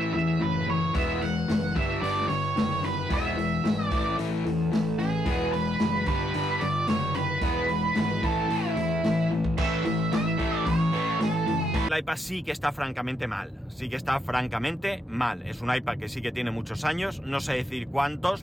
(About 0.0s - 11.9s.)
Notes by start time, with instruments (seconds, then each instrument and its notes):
Already playing: picked electric bass A1, distorted electric guitar A2 E3 A3, lead electric guitar E5
0.01 twelve-string acoustic guitar A3 C#4 E4
0.13 picked electric bass E2, distorted electric guitar A2 E3, lead electric guitar E5
0.27 twelve-string acoustic guitar A3 C#4 E4
0.40 picked electric bass F#1, distorted electric guitar A2 E3, twelve-string acoustic guitar A2 E3 A3 C#4 E4, lead electric guitar B4
0.67 distorted electric guitar A2 E3, twelve-string acoustic guitar E3 A3 C#4, lead electric guitar C#5
0.71 twelve-string acoustic guitar E4
0.93 picked electric bass E1, twelve-string acoustic guitar E2 B2 E3 G#3 B3 F#4, distorted electric guitar E3 G#3 B3, lead electric guitar E5, kick, open hi-hat
1.21 distorted electric guitar E3 G#3, twelve-string acoustic guitar E3 G#3 B3 F#4, lead electric guitar F#5, open hi-hat
1.36 twelve-string acoustic guitar E3 G#3 B3 F#4
1.48 picked electric bass F#1, twelve-string acoustic guitar E2 B2 E3 G#3 B3 F#4, distorted electric guitar E3 G#3, snare, open hi-hat
1.63 twelve-string acoustic guitar E3 G#3 B3 F#4
1.75 picked electric bass G1, distorted electric guitar G2 D3 G3, twelve-string acoustic guitar G3 B3 D4, lead electric guitar E5, kick, open hi-hat
1.79 twelve-string acoustic guitar G4
1.89 twelve-string acoustic guitar G3 B3 D4 G4
2.01 picked electric bass G1, distorted electric guitar G2 D3 G3, lead electric guitar D5, open hi-hat
2.17 twelve-string acoustic guitar G3 B3 D4 G4, snare
2.28 picked electric bass G1, distorted electric guitar G2 D3, lead electric guitar C#5, open hi-hat
2.43 twelve-string acoustic guitar G3 B3 D4 G4
2.56 picked electric bass F#1, distorted electric guitar G2 D3, twelve-string acoustic guitar G2 D3 G3 B3 D4 G4, snare, open hi-hat
2.83 distorted electric guitar G2 D3, twelve-string acoustic guitar G3 B3 D4 G4, lead electric guitar B4, open hi-hat
3.09 picked electric bass E1, twelve-string acoustic guitar E2 B2 F#3 G#3 B3 G#4, distorted electric guitar E3 G#3 B3, kick, open hi-hat
3.13 lead electric guitar E5
3.36 distorted electric guitar E3 G#3, twelve-string acoustic guitar F#3 G#3 B3 G#4, open hi-hat
3.51 twelve-string acoustic guitar F#3 G#3 B3 G#4
3.64 picked electric bass G#1, twelve-string acoustic guitar E2 B2 F#3 G#3 B3 G#4, distorted electric guitar E3 G#3, snare, open hi-hat
3.78 twelve-string acoustic guitar F#3 G#3 B3 G#4
3.84 lead electric guitar D5
3.91 picked electric bass A1, distorted electric guitar A2 E3 A3, twelve-string acoustic guitar E3 A3 C#4 A4, kick, open hi-hat
4.05 twelve-string acoustic guitar A3 C#4 A4
4.17 picked electric bass A1, distorted electric guitar A2 E3 A3, open hi-hat
4.31 twelve-string acoustic guitar A3 C#4 A4
4.45 picked electric bass E2, distorted electric guitar A2 E3, open hi-hat
4.58 twelve-string acoustic guitar A3 C#4 A4
4.72 picked electric bass A1, distorted electric guitar A2 E3, twelve-string acoustic guitar A2 E3 A3 C#4 A4, snare, open hi-hat
4.98 distorted electric guitar A2 E3, twelve-string acoustic guitar E3 A3 C#4 A4, lead electric guitar G#4, open hi-hat
5.25 picked electric bass E1, twelve-string acoustic guitar E2 B2 F#3 G#3 B3 G#4, distorted electric guitar E3 G#3 B3, kick, open hi-hat
5.53 distorted electric guitar E3 G#3, twelve-string acoustic guitar F#3 G#3, lead electric guitar B4, open hi-hat
5.66 twelve-string acoustic guitar F#3 G#3 B3 G#4
5.80 picked electric bass F#1, twelve-string acoustic guitar E2 B2 F#3 G#3 B3 G#4, distorted electric guitar E3 G#3, snare, open hi-hat
5.93 twelve-string acoustic guitar F#3 G#3 B3 G#4
6.06 picked electric bass G1, distorted electric guitar G2 D3 G3, twelve-string acoustic guitar G3 B3 D4, lead electric guitar B4, kick, open hi-hat
6.10 twelve-string acoustic guitar G4
6.21 twelve-string acoustic guitar G3 B3 D4 G4
6.34 picked electric bass G1, distorted electric guitar G2 D3 G3, open hi-hat
6.48 twelve-string acoustic guitar G3 B3 D4
6.60 picked electric bass G1, distorted electric guitar G2 D3, lead electric guitar D5, open hi-hat
6.75 twelve-string acoustic guitar G3 B3 D4 G4
6.88 picked electric bass F#1, distorted electric guitar G2 D3, twelve-string acoustic guitar G2 D3 G3 B3 D4 G4, lead electric guitar C#5, snare, open hi-hat
7.14 distorted electric guitar G2 D3, twelve-string acoustic guitar G3 B3 D4 G4, lead electric guitar B4, open hi-hat
7.41 picked electric bass E1, twelve-string acoustic guitar E2 B2 F#3 G#3 B3 E4, distorted electric guitar E3 G#3 B3, kick, open hi-hat
7.68 distorted electric guitar E3 G#3, twelve-string acoustic guitar F#3 G#3 B3, open hi-hat
7.83 twelve-string acoustic guitar F#3 G#3 B3 E4
7.95 picked electric bass G#1, twelve-string acoustic guitar E2 B2 F#3 G#3 B3 E4, distorted electric guitar E3 G#3, lead electric guitar B4, snare, open hi-hat
8.10 twelve-string acoustic guitar F#3 G#3 B3 E4
8.22 picked electric bass A1, distorted electric guitar A2 E3 A3, twelve-string acoustic guitar E3 A3 C#4 E4, lead electric guitar A4, kick, open hi-hat
8.36 twelve-string acoustic guitar A3 C#4 E4
8.49 picked electric bass A1, distorted electric guitar A2 E3 A3, lead electric guitar E4, open hi-hat
8.63 twelve-string acoustic guitar A3 C#4 E4
8.76 picked electric bass E2, distorted electric guitar A2 E3, open hi-hat
8.90 twelve-string acoustic guitar A3 C#4 E4
9.03 picked electric bass A1, distorted electric guitar A2 E3, twelve-string acoustic guitar A2 E3 A3 C#4 E4, snare, open hi-hat
9.30 distorted electric guitar A2 E3, twelve-string acoustic guitar E3 A3 C#4 E4, high tom
9.43 twelve-string acoustic guitar A3 C#4 E4, kick
9.57 picked electric bass A1, twelve-string acoustic guitar A2 E3 A3 C#4 E4, distorted electric guitar A2 E3 A3, lead electric guitar E5, kick, crash
9.85 picked electric bass A1, distorted electric guitar A2 E3, open hi-hat
10.11 picked electric bass A1, twelve-string acoustic guitar A2 E3 A3 C#4 E4, distorted electric guitar A2 E3, lead electric guitar E5, snare, open hi-hat
10.38 picked electric bass A1, distorted electric guitar A2 E3 A3, twelve-string acoustic guitar E3 A3 C#4 E4, kick, open hi-hat
10.57 lead electric guitar D5
10.65 picked electric bass A1, distorted electric guitar A2 E3, lead electric guitar C#5, kick, open hi-hat
10.79 twelve-string acoustic guitar A3 C#4 E4
10.93 picked electric bass A1, distorted electric guitar A2 E3 A3, twelve-string acoustic guitar E3 A3 C#4 E4, open hi-hat
11.20 picked electric bass A1, distorted electric guitar A2 E3, twelve-string acoustic guitar A2 E3 A3 C#4 E4, lead electric guitar A4, snare, open hi-hat
11.47 picked electric bass F#1, distorted electric guitar A2 E3, twelve-string acoustic guitar E3 A3 C#4 E4, open hi-hat
11.60 twelve-string acoustic guitar A3 C#4 E4, lead electric guitar G#4
11.74 picked electric bass A1, distorted electric guitar A2 E3 A3, twelve-string acoustic guitar A2 E3 A3 C#4 E4, lead electric guitar B4, kick, open hi-hat